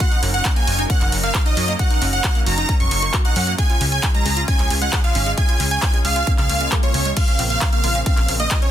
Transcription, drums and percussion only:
0.00 kick, closed hi-hat
0.12 closed hi-hat
0.23 open hi-hat
0.34 closed hi-hat
0.45 kick, clap, closed hi-hat
0.56 closed hi-hat
0.67 open hi-hat
0.79 closed hi-hat
0.90 kick, closed hi-hat
1.01 clap, closed hi-hat
1.12 open hi-hat
1.23 closed hi-hat
1.35 kick, clap, closed hi-hat
1.46 closed hi-hat
1.57 open hi-hat
1.68 closed hi-hat
1.79 kick, closed hi-hat
1.91 closed hi-hat
2.02 open hi-hat
2.13 closed hi-hat
2.24 kick, clap, closed hi-hat
2.35 closed hi-hat
2.46 open hi-hat
2.58 closed hi-hat
2.69 kick, closed hi-hat
2.80 closed hi-hat
2.91 open hi-hat
3.02 closed hi-hat
3.14 kick, clap, closed hi-hat
3.25 closed hi-hat
3.36 open hi-hat
3.47 closed hi-hat
3.58 kick, closed hi-hat
3.70 closed hi-hat
3.81 open hi-hat
3.92 closed hi-hat
4.03 kick, clap, closed hi-hat
4.15 closed hi-hat
4.26 open hi-hat
4.37 closed hi-hat
4.48 kick, closed hi-hat
4.59 clap, closed hi-hat
4.70 open hi-hat
4.82 closed hi-hat
4.93 kick, clap, closed hi-hat
5.04 closed hi-hat
5.15 open hi-hat
5.26 closed hi-hat
5.38 kick, closed hi-hat
5.49 closed hi-hat
5.60 open hi-hat
5.71 closed hi-hat
5.82 kick, clap, closed hi-hat
5.94 closed hi-hat
6.05 open hi-hat
6.16 closed hi-hat
6.27 kick, closed hi-hat
6.38 clap, closed hi-hat
6.50 open hi-hat
6.61 closed hi-hat
6.72 kick, clap, closed hi-hat
6.83 closed hi-hat
6.94 open hi-hat
7.05 closed hi-hat
7.17 kick, closed hi-hat, crash, ride
7.28 closed hi-hat
7.39 open hi-hat
7.50 closed hi-hat
7.61 kick, clap, closed hi-hat, ride
7.73 closed hi-hat
7.84 open hi-hat
7.95 closed hi-hat
8.06 kick, closed hi-hat, ride
8.17 clap, closed hi-hat
8.28 open hi-hat
8.40 closed hi-hat
8.51 kick, clap, closed hi-hat, ride
8.62 closed hi-hat

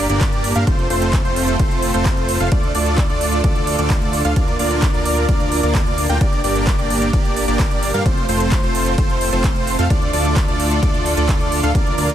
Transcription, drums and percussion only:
0.10 closed hi-hat
0.21 kick, clap, closed hi-hat, ride
0.33 closed hi-hat
0.44 open hi-hat
0.56 closed hi-hat
0.67 kick, closed hi-hat, ride
0.79 closed hi-hat
0.90 open hi-hat
1.02 closed hi-hat
1.13 kick, clap, closed hi-hat, ride
1.25 closed hi-hat
1.36 open hi-hat
1.48 closed hi-hat
1.59 kick, closed hi-hat, ride
1.71 closed hi-hat
1.82 open hi-hat
1.94 closed hi-hat
2.06 kick, clap, closed hi-hat, ride
2.17 closed hi-hat
2.29 open hi-hat
2.40 closed hi-hat
2.52 kick, closed hi-hat, ride
2.63 closed hi-hat
2.75 open hi-hat
2.86 closed hi-hat
2.98 kick, clap, closed hi-hat, ride
3.09 closed hi-hat
3.21 open hi-hat
3.32 closed hi-hat
3.44 kick, closed hi-hat, ride
3.56 closed hi-hat
3.67 open hi-hat
3.79 closed hi-hat
3.90 kick, clap, closed hi-hat, ride
4.02 closed hi-hat
4.13 open hi-hat
4.25 closed hi-hat
4.36 kick, closed hi-hat, ride
4.48 closed hi-hat
4.59 open hi-hat
4.71 closed hi-hat
4.82 kick, clap, closed hi-hat, ride
4.94 closed hi-hat
5.05 open hi-hat
5.17 closed hi-hat
5.29 kick, closed hi-hat, ride
5.40 closed hi-hat
5.52 open hi-hat
5.63 closed hi-hat
5.75 kick, clap, closed hi-hat, ride
5.86 closed hi-hat
5.98 open hi-hat
6.09 closed hi-hat
6.21 kick, closed hi-hat, ride
6.33 closed hi-hat
6.44 open hi-hat
6.56 closed hi-hat
6.67 kick, clap, closed hi-hat, ride
6.79 closed hi-hat
6.90 open hi-hat
7.02 closed hi-hat
7.13 kick, closed hi-hat, ride
7.25 closed hi-hat
7.36 open hi-hat
7.48 closed hi-hat
7.60 kick, clap, closed hi-hat, ride
7.71 closed hi-hat
7.83 open hi-hat
7.94 closed hi-hat
8.06 kick, closed hi-hat, ride
8.17 closed hi-hat
8.29 open hi-hat
8.40 closed hi-hat
8.52 kick, clap, closed hi-hat, ride
8.63 closed hi-hat
8.75 open hi-hat
8.86 closed hi-hat
8.98 kick, closed hi-hat, ride
9.10 closed hi-hat
9.21 open hi-hat
9.33 closed hi-hat
9.44 kick, clap, closed hi-hat, ride
9.56 closed hi-hat
9.67 open hi-hat
9.79 closed hi-hat
9.90 kick, closed hi-hat, ride
10.02 closed hi-hat
10.13 open hi-hat
10.25 closed hi-hat
10.36 kick, clap, closed hi-hat, ride
10.48 closed hi-hat
10.60 open hi-hat
10.71 closed hi-hat
10.83 kick, closed hi-hat, ride
10.94 closed hi-hat
11.06 open hi-hat
11.17 closed hi-hat
11.29 kick, clap, closed hi-hat, ride
11.40 closed hi-hat
11.52 open hi-hat
11.63 closed hi-hat
11.75 kick, closed hi-hat, ride
11.86 closed hi-hat
11.98 open hi-hat
12.10 closed hi-hat

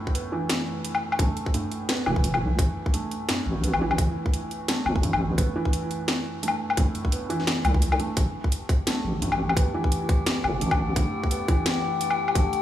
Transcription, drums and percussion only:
0.07 kick
0.15 closed hi-hat
0.49 snare, closed hi-hat
0.85 closed hi-hat
0.95 low woodblock
1.12 low woodblock
1.19 kick, closed hi-hat
1.37 closed hi-hat
1.46 kick
1.54 closed hi-hat
1.72 closed hi-hat
1.89 snare, closed hi-hat
2.06 low woodblock
2.16 kick
2.24 closed hi-hat
2.34 low woodblock
2.59 kick, closed hi-hat
2.86 kick
2.94 closed hi-hat
3.11 closed hi-hat
3.29 snare, closed hi-hat
3.64 closed hi-hat
3.74 low woodblock
3.91 low woodblock
3.98 kick, closed hi-hat
4.26 kick
4.34 closed hi-hat
4.51 closed hi-hat
4.68 snare, closed hi-hat
4.86 low woodblock
4.96 kick
5.03 closed hi-hat
5.13 low woodblock
5.38 kick, closed hi-hat
5.65 kick
5.73 closed hi-hat
5.91 closed hi-hat
6.08 snare, closed hi-hat
6.43 closed hi-hat
6.48 low woodblock
6.70 low woodblock
6.77 kick, closed hi-hat
6.95 closed hi-hat
7.05 kick
7.12 closed hi-hat
7.30 closed hi-hat
7.40 snare
7.47 snare, closed hi-hat
7.65 closed hi-hat, low woodblock
7.74 kick
7.82 closed hi-hat
7.92 low woodblock
8.00 closed hi-hat
8.17 kick, closed hi-hat
8.44 kick
8.52 closed hi-hat
8.69 kick, closed hi-hat
8.87 snare, closed hi-hat
9.22 closed hi-hat
9.32 low woodblock
9.49 low woodblock
9.57 kick, closed hi-hat
9.84 kick
9.92 closed hi-hat
10.09 kick, closed hi-hat
10.26 snare, closed hi-hat
10.44 low woodblock
10.61 closed hi-hat
10.71 kick, low woodblock
10.96 kick, closed hi-hat
11.24 kick
11.31 closed hi-hat
11.48 kick, closed hi-hat
11.66 snare, closed hi-hat
12.01 closed hi-hat
12.11 low woodblock
12.28 low woodblock
12.35 kick, closed hi-hat
12.53 closed hi-hat

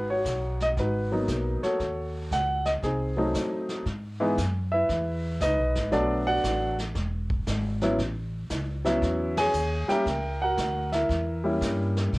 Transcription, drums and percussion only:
0.25 kick, snare, hi-hat pedal
0.60 snare
0.77 brush sweep, kick, snare
1.28 kick, snare, hi-hat pedal
1.63 snare
1.80 brush sweep, kick, snare
2.31 kick, snare, hi-hat pedal
2.65 snare
2.83 brush sweep, kick, snare
3.34 kick, snare, hi-hat pedal
3.69 snare
3.86 brush sweep, kick, snare
4.38 kick, snare, hi-hat pedal
4.89 brush sweep, kick, snare
5.41 kick, snare, hi-hat pedal
5.75 snare
5.92 brush sweep, kick, snare
6.44 kick, snare, hi-hat pedal
6.79 snare
6.95 brush sweep, kick, snare
7.30 kick
7.47 kick, snare, hi-hat pedal
7.81 snare
7.99 brush sweep, kick, snare
8.50 kick, snare, hi-hat pedal
8.85 snare
9.02 brush sweep, kick, snare
9.37 snare, ride
9.54 hi-hat pedal
9.89 snare
10.06 brush sweep, kick, snare
10.58 kick, snare, hi-hat pedal
10.92 snare
11.09 brush sweep, kick, snare
11.61 kick, snare, hi-hat pedal
11.97 snare
12.13 brush sweep, kick, snare

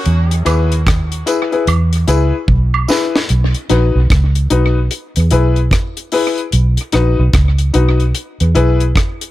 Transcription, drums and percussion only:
0.06 closed hi-hat
0.31 closed hi-hat
0.46 closed hi-hat, tambourine, high woodblock
0.72 closed hi-hat
0.87 kick, cross-stick, closed hi-hat
1.12 closed hi-hat
1.27 closed hi-hat, tambourine
1.52 closed hi-hat
1.67 closed hi-hat, high woodblock
1.93 closed hi-hat
2.08 closed hi-hat, tambourine
2.48 kick
2.74 high woodblock
2.88 snare, tambourine
3.16 snare
3.29 closed hi-hat
3.54 closed hi-hat
3.70 closed hi-hat
4.10 kick, cross-stick, closed hi-hat
4.35 closed hi-hat
4.50 closed hi-hat
4.91 closed hi-hat
5.16 closed hi-hat
5.31 closed hi-hat
5.56 closed hi-hat
5.71 kick, cross-stick, closed hi-hat
5.97 closed hi-hat
6.12 open hi-hat
6.38 closed hi-hat
6.52 closed hi-hat
6.77 closed hi-hat
6.92 cross-stick, closed hi-hat
7.33 kick, cross-stick, closed hi-hat
7.58 closed hi-hat
7.74 closed hi-hat
8.00 closed hi-hat
8.15 closed hi-hat
8.40 closed hi-hat
8.55 closed hi-hat
8.80 closed hi-hat
8.96 kick, cross-stick, closed hi-hat
9.21 closed hi-hat

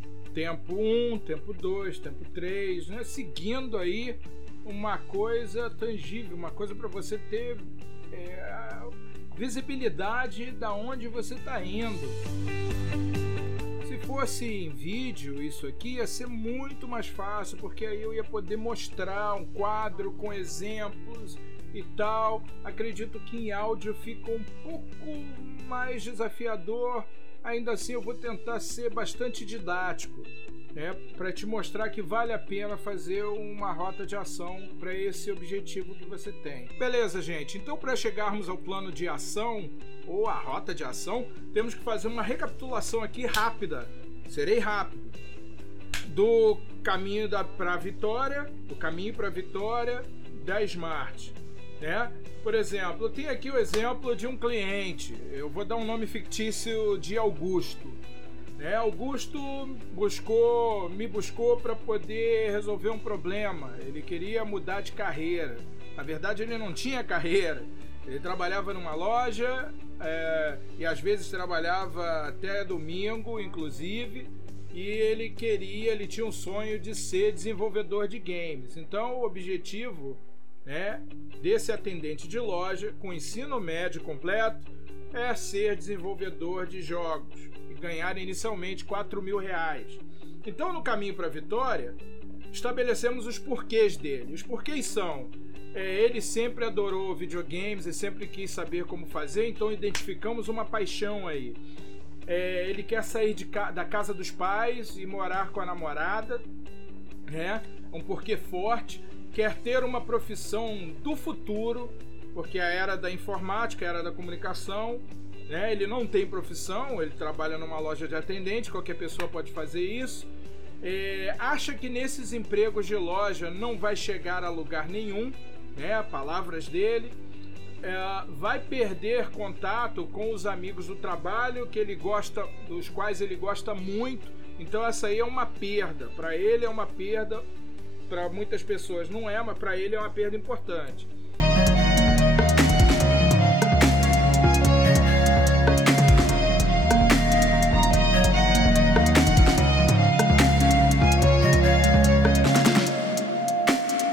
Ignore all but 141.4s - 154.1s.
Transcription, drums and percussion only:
141.67 closed hi-hat
141.97 closed hi-hat
142.18 closed hi-hat
142.39 cross-stick
142.49 closed hi-hat
142.59 snare, clap
142.69 closed hi-hat
142.80 kick, closed hi-hat
142.90 snare
143.00 closed hi-hat
143.31 closed hi-hat
143.62 cross-stick, closed hi-hat
143.82 snare, clap
144.03 closed hi-hat
144.13 closed hi-hat
144.34 closed hi-hat
144.54 closed hi-hat
144.65 closed hi-hat
144.95 closed hi-hat
145.26 closed hi-hat
145.47 closed hi-hat
145.67 cross-stick
145.78 closed hi-hat
145.87 snare, clap
145.98 closed hi-hat
146.08 kick, closed hi-hat
146.19 snare
146.29 closed hi-hat
146.60 closed hi-hat
146.91 cross-stick, closed hi-hat
147.11 snare, clap
147.32 closed hi-hat
147.42 closed hi-hat
147.63 closed hi-hat
147.83 closed hi-hat
147.93 closed hi-hat
148.24 closed hi-hat
148.55 closed hi-hat
148.76 closed hi-hat
148.96 cross-stick
149.06 closed hi-hat
149.16 snare, clap
149.27 closed hi-hat
149.37 kick, closed hi-hat
149.47 snare
149.58 closed hi-hat
149.89 closed hi-hat
150.19 cross-stick, closed hi-hat
150.39 snare, clap
150.60 closed hi-hat
150.71 closed hi-hat
150.91 closed hi-hat
151.12 closed hi-hat
151.22 closed hi-hat
151.53 closed hi-hat
151.84 closed hi-hat
152.04 closed hi-hat
152.25 cross-stick
152.35 closed hi-hat
152.45 snare
152.56 snare, closed hi-hat
152.66 snare, closed hi-hat
152.76 snare
152.87 closed hi-hat
153.17 closed hi-hat
153.48 closed hi-hat
153.68 snare, clap
153.89 closed hi-hat
153.99 closed hi-hat

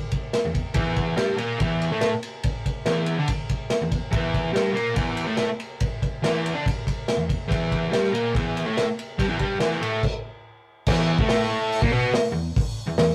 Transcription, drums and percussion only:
0.12 kick, ride
0.33 snare, ride
0.55 kick, ride
0.74 kick, ride
0.96 kick, ride
1.17 snare, ride
1.38 ride
1.60 kick, ride
1.82 ride
2.01 snare, ride
2.23 ride
2.43 kick, ride
2.66 kick, ride
2.86 snare, ride
3.06 ride
3.28 kick, ride
3.49 kick, ride
3.70 snare, ride
3.92 kick, ride
4.13 kick, ride
4.34 kick, ride
4.56 snare, ride
4.77 ride
4.96 kick, ride
5.17 ride
5.37 snare, ride
5.60 ride
5.80 kick, ride
6.02 kick, ride
6.24 snare, ride
6.46 ride
6.66 kick, ride
6.87 kick, ride
7.08 snare, ride
7.29 kick, ride
7.51 kick, ride
7.72 kick, ride
7.93 snare, ride
8.04 snare
8.15 ride
8.35 kick, ride
8.57 ride
8.77 snare, ride
8.99 ride
9.19 kick, ride
9.39 kick, ride
9.60 snare, ride
9.71 snare
9.83 ride
10.03 kick, crash
10.87 kick, crash
11.19 kick
11.29 snare, open hi-hat
11.72 open hi-hat
11.82 kick
12.14 snare, open hi-hat
12.56 kick, open hi-hat
12.98 snare, open hi-hat

